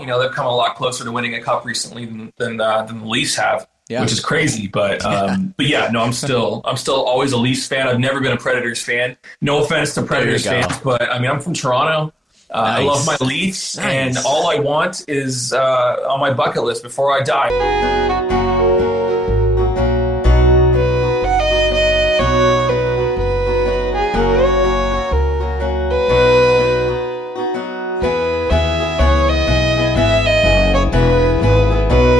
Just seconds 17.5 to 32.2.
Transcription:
Already playing: F#1 B3 D#4 F#4 B4
17.60 D#4 F#4 G#4
17.64 B3
17.81 F#3 B3 D#4 F#4
18.09 F#4
18.29 F#1 F#2 C#3 F#3 A#3 C#4 F#4
18.59 A#4
18.78 F#1 F#3 A#3 C#4 F#4
19.08 F#3 A#3 C#4 F#4
19.28 G#1
19.57 F#3 A#3 C#4 F#4
19.76 A#1 F#3 A#3 C#4 F#4
20.24 B1 B2 F#3 B3 D#4 F#4
20.73 F#3 B3 D#4 F#4 B4
21.02 B3 D#4 F#4
21.22 F#1 F#5
21.39 D#5
21.51 B3 D#4 F#4
21.70 F#3 B3 D#4 F#4 D#5
22.19 B1 B2 F#3 B3 D#4 F#4 C#5
22.69 F#3 B3 D#4 F#4 B4
22.98 B3 D#4 F#4
23.17 F#1 B4
23.46 B3 D#4 F#4
23.65 F#3 B3 D#4 F#4
23.95 G#4
24.14 F#1 F#2 C#3 F#3 A#3 C#4 F#4 A#4
24.44 C#5
24.63 F#3 A#3 C#4 F#4
24.92 F#3 A#3 C#4 F#4
25.11 C#2 A#4
25.40 F#3 A#3 C#4 F#4
25.60 F#3 A#3 C#4 F#4
25.90 B4
26.08 B1 B2 F#3 B3 D#4 F#4
26.58 F#3 B3 D#4 F#4
26.88 B3 D#4 F#4
27.35 B3 D#4 F#4
27.54 F#3 B3 D#4 F#4
28.01 E2 E3 B3 E4 G#4 B4
28.50 D#2 E3 B3 E4 G#4 E5
28.80 B3 E4 G#4
28.99 C#2 E3 B3 E4 G#4 C#5
29.28 D#5
29.47 B1 E3 B3 E4 G#4
29.78 B3 E4 G#4
29.96 G#1 E3 B3 E4 G#4 E5
30.26 D#5
30.44 F#1 E3 B3 E4 G#4
30.74 B3 E4 G#4 C#5
30.92 E1 E3 B3 E4 G#4 B4
31.41 G#1 E3 B3 E4 G#4 B4
31.70 B3 E4 G#4
31.90 B1 B2 F#3 B3 D#4 F#4 B4

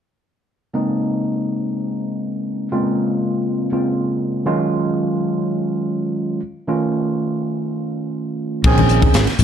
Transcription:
0.74 C#3 G#3 A#3 C4 D#4
2.72 C#3 G#3 A#3 C4 F4
3.72 C#3 G#3 A#3 C4 F4
4.45 D#3 F#3 G#3 C#4 F4
6.68 D#3 A3 C#4 F4
8.64 A#1 D#3 C4 C#4 G#4, kick, crash
8.78 ride, high conga
8.89 hi-hat pedal
9.02 kick, ride, low conga
9.14 G#1, snare, hi-hat pedal, ride
9.27 snare, ride
9.39 A#1, hi-hat pedal, low conga

